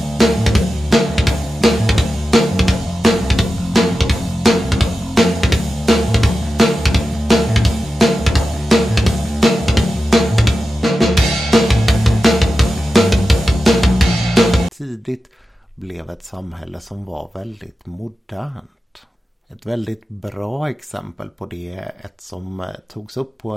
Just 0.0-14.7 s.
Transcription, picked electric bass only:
0.01 0.18 D2 medium
0.19 0.36 D2 medium
0.37 0.53 A2 medium
0.55 0.71 D2 medium
0.73 0.89 D2 medium
0.91 1.07 D3 medium
1.08 1.25 D2 medium
1.27 1.43 D2 medium
1.44 1.60 D2 medium
1.61 1.78 D2 loud
1.80 1.96 A2 medium
1.98 2.14 D2 loud
2.15 2.31 D2 medium
2.33 2.49 D3 medium
2.51 2.67 F#2 medium
2.68 2.85 F1 medium
2.86 3.02 F1 medium
3.04 3.20 F1 loud
3.21 3.38 C2 medium
3.39 3.55 F1 loud
3.57 3.73 F1 medium
3.74 3.90 F2 medium
3.92 4.08 F1 medium
4.10 4.26 F1 medium
4.27 4.44 F1 medium
4.45 4.62 F1 loud
4.63 4.80 C2 medium
4.81 4.97 F1 medium
4.99 5.15 F1 medium
5.17 5.33 F2 medium
5.35 5.51 F1 medium
5.52 5.68 D2 loud
5.71 5.87 D2 medium
5.89 6.04 D2 medium
6.07 6.22 A2 medium
6.23 6.39 D2 loud
6.42 6.57 D2 medium
6.60 6.75 D3 medium
6.78 6.93 D2 medium
6.94 7.10 D2 medium
7.13 7.28 D2 medium
7.31 7.46 D2 loud
7.49 7.64 A2 medium
7.65 7.81 D2 loud
7.83 7.99 D2 medium
8.01 8.17 D3 medium
8.19 8.35 D2 medium
8.36 8.52 D2 medium
8.53 8.69 D2 medium
8.72 8.87 D2 medium
8.90 9.05 A2 medium
9.06 9.22 D2 loud
9.25 9.40 D2 medium
9.42 9.58 D3 medium
9.60 9.76 D2 medium
9.77 9.93 D2 loud
9.96 10.11 D2 medium
10.13 10.29 D2 medium
10.30 10.46 A2 medium
10.47 10.64 D2 loud
10.65 10.81 D2 medium
10.84 10.99 D3 medium
11.02 11.17 D2 medium
11.17 11.32 D2 loud
11.37 11.51 D2 medium
11.55 11.68 D2 loud
11.70 11.85 A2 medium
11.88 12.16 A2 loud
12.24 12.38 D2 medium
12.41 12.56 D2 loud
12.60 12.74 D2 loud
12.77 12.91 D2 medium
12.94 13.23 G2 loud
13.30 13.44 D2 loud
13.47 13.62 D2 medium
13.66 13.80 C2 medium
13.83 13.97 B1 loud
14.01 14.15 A#1 loud
14.20 14.33 A#1 medium
14.37 14.51 A#1 loud
14.54 14.68 F2 medium

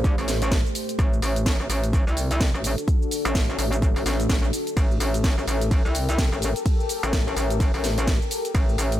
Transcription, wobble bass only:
0.00 0.16 A#1 loud
0.18 0.63 A1 loud
0.99 1.21 A1 loud
1.22 1.58 A1 loud
1.60 1.68 A1 loud
1.70 2.05 A1 loud
2.07 2.52 C2 loud
2.54 2.76 A1 loud
3.25 3.57 A1 loud
3.59 3.94 A1 loud
3.96 4.04 A1 loud
4.06 4.28 A1 loud
4.29 4.52 A1 loud
4.77 4.99 A1 loud
5.00 5.36 A1 loud
5.38 5.46 A1 loud
5.48 5.83 A1 loud
5.85 6.30 C2 loud
6.32 6.54 A1 loud
7.03 7.35 A1 loud
7.36 7.72 A1 loud
7.74 8.19 A1 loud
8.55 8.77 A1 loud
8.78 8.99 A1 loud

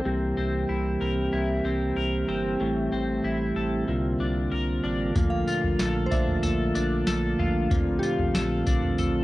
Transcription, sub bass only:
0.05 0.33 C2 medium
0.37 0.65 C2 medium
0.69 0.97 C2 medium
1.01 1.29 C2 medium
1.33 1.61 C2 loud
1.64 1.93 C2 medium
1.96 2.25 C2 medium
2.28 2.56 G1 medium
2.60 2.89 A1 medium
2.92 3.21 A1 medium
3.24 3.52 A1 medium
3.56 3.84 A1 medium
3.88 4.16 C2 loud
4.20 4.48 C2 loud
4.52 4.80 C2 loud
4.84 5.12 A1 medium
5.16 5.44 A#1 medium
5.64 5.78 A#1 loud
5.80 6.08 A#1 loud
6.12 6.40 A#1 medium
6.43 6.71 A#1 loud
6.75 7.04 A#1 loud
7.07 7.35 A#1 loud
7.39 7.67 A#1 loud
7.71 7.99 A#1 loud
8.19 8.33 A#1 medium
8.35 8.63 A#1 loud
8.67 8.95 A#1 medium
8.99 9.24 A#1 loud

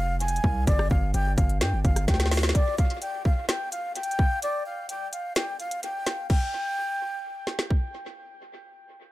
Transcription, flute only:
0.00 0.18 F5 loud
0.20 0.64 G#5 medium
0.67 0.88 D5 loud
0.90 1.11 F5 medium
1.14 1.35 G5 medium
1.37 1.58 F5 medium
1.61 1.82 G5 medium
1.84 2.05 F5 medium
2.08 2.34 G5 medium
2.55 2.76 D5 loud
2.78 2.99 F5 medium
3.02 3.23 G5 medium
3.25 3.46 F5 medium
3.49 3.70 G5 medium
3.72 3.93 F5 medium
3.95 4.39 G5 medium
4.43 4.63 D5 loud
4.66 4.87 F5 medium
4.89 5.10 G5 medium
5.12 5.33 F5 medium
5.36 5.57 G5 medium
5.60 5.81 F5 medium
5.83 6.27 G5 medium
6.30 7.67 G5 medium

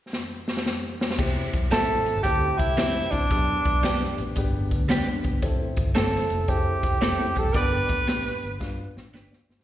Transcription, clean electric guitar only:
1.71 1.89 G3 medium
1.71 1.90 C4 medium
1.71 1.90 E4 medium
1.71 1.90 G4 medium
2.77 2.96 G3 medium
2.77 2.96 C4 medium
2.77 2.96 E4 medium
2.77 2.96 G4 medium
3.83 4.02 G3 medium
3.83 4.02 B3 medium
3.83 4.02 D4 medium
3.83 4.03 G4 medium
4.89 5.07 G3 medium
4.89 5.08 B3 medium
4.89 5.08 D4 medium
4.89 5.08 G4 medium
5.95 6.13 A3 medium
5.95 6.14 C4 medium
5.95 6.14 E4 medium
5.95 6.14 A4 medium
7.01 7.20 A3 medium
7.01 7.20 C4 medium
7.01 7.21 E4 medium
7.01 7.21 A4 medium
8.07 8.26 B3 medium
8.07 8.26 D4 medium
8.07 8.27 G4 medium
8.07 8.27 B4 medium
9.14 9.33 B3 medium
9.14 9.33 D4 medium
9.14 9.33 G4 medium
9.14 9.33 B4 medium

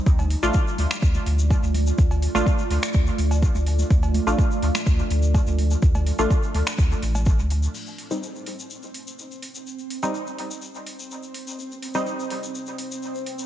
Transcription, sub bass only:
0.06 0.36 D2 loud
0.43 0.50 A1 loud
0.78 0.86 D2 loud
1.02 1.18 D2 medium
1.26 1.56 D2 loud
1.63 1.92 D2 loud
1.98 2.28 D2 loud
2.35 2.42 A1 medium
2.70 2.78 D2 loud
2.94 3.10 D2 medium
3.19 3.48 D2 loud
3.55 3.84 D2 medium
3.91 4.20 D2 loud
4.27 4.34 A1 loud
4.62 4.70 D2 loud
4.86 5.02 D2 medium
5.10 5.40 D2 loud
5.47 5.76 D2 loud
5.82 6.12 D2 loud
6.19 6.26 A1 medium
6.54 6.63 D2 loud
6.78 6.94 D2 medium
7.02 7.40 A1 loud
7.39 7.68 D2 medium

